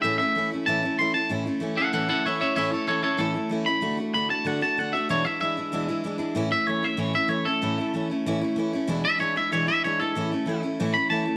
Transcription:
X:1
M:4/4
L:1/8
Q:1/4=190
K:A
V:1 name="Clean electric guitar"
e e2 z a2 =c' a | z3 [Af] [Af] [Af] [ce] [ce] | [ce] [Ac] [Ac] [Ac] A2 z b- | b z b a f a f e |
c e e6 | z e c e c e c A- | A3 z4 z | z e c e c e c A- |
A3 z2 b a2 |]
V:2 name="Steel-string acoustic guitar"
[A,,E,A,CE] [A,CE] [E,A,CE] [A,CE] [A,,E,A,CE] [A,CE] [E,A,CE] [A,CE] | [A,,E,A,CE] [A,CE] [E,A,CE] [A,CE] [A,,E,A,CE] [A,CE] [E,A,CE] [A,CE] | [A,,E,A,CE] [A,CE] [E,A,CE] [A,CE] [A,,E,A,CE] [A,CE] [E,A,CE] [A,CE] | [D,A,DF] [A,DF] [D,A,DF] [A,DF] [D,A,DF] [A,DF] [D,A,DF] [A,DF] |
[E,,B,,E,G,DE] [E,G,DE] [E,G,DE] [E,G,DE] [E,,B,,E,G,DE] [E,G,DE] [E,G,DE] [E,G,DE] | [A,,E,A,CE] [A,CE] [E,A,CE] [A,CE] [A,,E,A,CE] [A,CE] [E,A,CE] [A,CE] | [A,,E,A,CE] [A,CE] [E,A,CE] [A,CE] [A,,E,A,CE] [A,CE] [E,A,CE] [A,CE] | [E,,B,,E,G,DE] [E,DE] [E,G,DE] [E,G,DE] [E,,B,,E,G,DE] [E,G,DE] [E,G,DE] [E,G,DE] |
[A,,E,A,CE] [A,CE] [E,A,CE] [A,CE] [A,,E,A,CE] [A,CE] [E,A,CE] [A,CE] |]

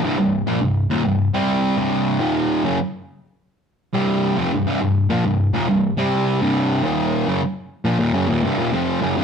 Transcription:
X:1
M:4/4
L:1/16
Q:1/4=104
K:Cphr
V:1 name="Distorted electric guitar" clef=bass
[C,,G,,] [C,,G,,]2 [B,,F,] [C,,G,,]2 [E,,B,,] [C,,G,,]2 [C,G,C]3 [C,,G,,C,]3 [E,,B,,E,]- | [E,,B,,E,]2 [^F,,D,] z8 [C,,G,,C,]3 [=F,,C,] [C,,G,,] | [C,,G,,] [C,,G,,]2 [B,,F,] [C,,G,,]2 [E,,B,,] [C,,G,,]2 [C,G,C]3 [C,,G,,C,]3 [E,,B,,E,]- | [E,,B,,E,]2 [^F,,D,] z3 [B,,=F,] [E,,B,,] [^F,,D,] [E,,B,,] [C,,G,,] [E,,B,,] [=F,,C,F,]2 [^F,,D,] [C,,G,,] |]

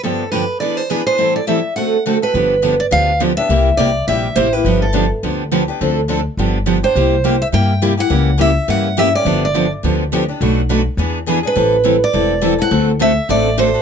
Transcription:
X:1
M:4/4
L:1/8
Q:"Swing" 1/4=208
K:Gmix
V:1 name="Steel-string acoustic guitar"
A2 B2 d c B c- | c d e2 ^f2 z B- | B3 d f2 z e- | e2 d2 e2 c B- |
B A2 z4 z | z6 z c- | c3 e g2 z ^f- | ^f2 e2 f2 e d- |
d d2 z4 z | z6 z B- | B3 d4 ^f- | ^f z e2 d2 c2 |]
V:2 name="Steel-string acoustic guitar"
[G,,D,F,B,DG] z [G,,D,F,B,DG] z [E,B,D^G] z [E,B,DG] [B,DG] | [A,,E,G,CEA] z [A,,E,G,CEA] z [D,A,C^FA] z [D,A,CFA] [CFA] | [D,F,B,DG] z [D,F,B,DG] z [D,F,B,DG] z [D,F,B,DG] [B,DG] | [C,G,_B,EG] z [C,G,B,EG] z [C,G,B,EG] z [C,G,B,EG] [B,EG] |
[D,F,B,DG] z [D,F,B,DG] z [D,F,B,DG] z [D,F,B,DG] [B,DG] | [D,F,CDA] z [D,F,CDA] z [D,F,B,DG] z [D,F,B,DG] [B,DG] | [C,G,_B,EG] z [C,G,B,EG] z [C,G,B,EG] z [C,G,B,EG] [B,EG] | [^C,E,^A,^CG] z [C,E,A,CG] z [C,E,A,CG] z [C,E,A,CG] [A,CG] |
[D,F,B,DG] z [D,F,B,DG] z [D,F,B,DG] z [D,F,B,DG] [B,DG] | [B,,^F,A,D^F] z [B,,F,A,DF] z [E,B,D^G] z [E,B,DG] [B,DG] | [E,G,CEA] z [E,G,CEA] z [E,G,CEA] z [E,G,CEA] [CEA] | [D,A,C^FA] z [D,A,CFA] z [D,A,CFA] z [D,A,CFA] [CFA] |]
V:3 name="Steel-string acoustic guitar"
[G,,D,F,B,DG] z [G,,D,F,B,DG] z [E,B,D^GB] z [E,B,DGB] z | [A,,E,G,CEA] z [A,,E,G,CEA] z [D,A,C^FA] z [D,A,CFA] z | [D,F,B,DG] z [D,F,B,DG] z [D,F,B,DG] z [D,F,B,DG] z | [C,G,_B,EG] z [C,G,B,EG] z [C,G,B,EG] z [C,G,B,EG] z |
[D,F,B,DG] z [D,F,B,DG] z [D,F,B,DG] z [D,F,B,DG] z | [D,F,CDA] z [D,F,CDA] z [D,F,B,DG] z [D,F,B,DG] z | [C,G,_B,EG] z [C,G,B,EG] z [C,G,B,EG] z [C,G,B,EG] z | [^C,G,^A,EG] z [C,G,A,EG] z [C,G,A,EG] z [C,G,A,EG] z |
[D,F,B,DG] z [D,F,B,DG] z [D,F,B,DG] z [D,F,B,DG] z | [B,,^F,A,D^FB] z [B,,F,A,DFB] z [E,B,D^GB] z [E,B,DGB] z | [E,G,CEA] z [E,G,CEA] z [E,G,CEA] z [E,G,CEA] z | [D,A,C^FA] z [D,A,CFA] z [D,A,CFA] z [D,A,CFA] z |]
V:4 name="Upright bass" clef=bass
z8 | z8 | G,,,4 D,,4 | C,,2 C,,2 _B,,,2 A,,,2 |
G,,,4 D,,4 | D,,4 G,,,4 | C,,4 G,,4 | ^C,,4 G,,4 |
G,,,4 D,,4 | B,,,4 E,,4 | A,,,4 E,,,4 | D,,4 A,,,4 |]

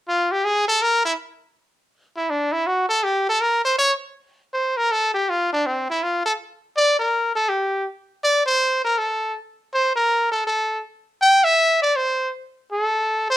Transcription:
X:1
M:4/4
L:1/8
Q:"Swing" 1/4=162
K:Aphr
V:1 name="Trumpet"
F G _A =A B E z2 | z3 E D E _G A | G A B c _d z3 | c B A G F D C E |
F A z2 d B2 A | G2 z2 d c2 B | A2 z2 c B2 A | A2 z2 g e2 d |
c2 z2 A3 c |]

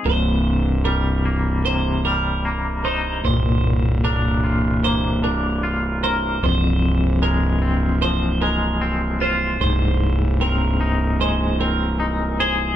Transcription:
X:1
M:4/4
L:1/8
Q:1/4=75
K:Cm
V:1 name="Clean electric guitar"
c2 B2 c B2 c | c2 B2 c B2 c | c2 B2 c B2 c | c2 B2 c B2 c |]
V:2 name="Clean electric guitar"
C,,2 G, B, C, G, B, E | B,,2 D F B, D F B | F,,2 A, C F, A, C F | A,,2 C E A, C E A |]
V:3 name="Fingered electric bass" clef=bass
C,,,8 | C,,,8 | C,,,8 | C,,,8 |]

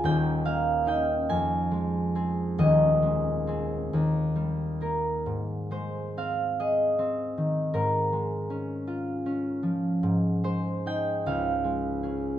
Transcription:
X:1
M:6/8
L:1/8
Q:3/8=48
K:Ab
V:1 name="Harp"
g f g a3 | e6- | e c f e3 | B6 |
z c g f3 |]
V:2 name="Harp"
[E,,,E,,] B, [DE] F,, A, [CA] | [E,,,E,,] A, [CA] E,, G, [B,B] | A,, A, C A C E, | A,, A, D F D F, |
A,, A, [EA] D,, A, [DA] |]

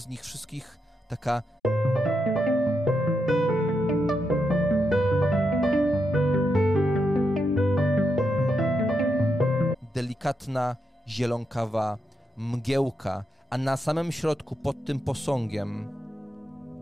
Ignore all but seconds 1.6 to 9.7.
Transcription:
X:1
M:4/4
L:1/16
Q:1/4=147
K:Am
V:1 name="Grand piano"
c3 d e3 d4- d c4 | B2 A6 z2 c2 d4 | B3 d e3 d4- d B4 | A2 G6 z2 B2 d4 |
c3 d e3 d4- d c4 |]
V:2 name="Ambient pad" clef=bass
[A,,E,C]16 | [D,,F,]16 | [G,,D,B,]16- | [G,,D,B,]16 |
[A,,E,C]16 |]
V:3 name="Synth pluck" clef=bass
A,,2 C,2 E,2 A,2 C2 A,,2 C,2 E,2 | D,2 F,2 A,2 D2 d2 D,2 F,2 A,2 | G,,2 D,2 G,2 B,2 D2 G,,2 D,2 G,2 | G,,2 D,2 G,2 B,2 D2 G,,2 D,2 G,2 |
A,,2 C,2 E,2 A,2 C2 A,,2 C,2 E,2 |]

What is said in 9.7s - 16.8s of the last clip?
delikatna, zielonkawa mgiełka, a na samym środku, pod tym posągiem,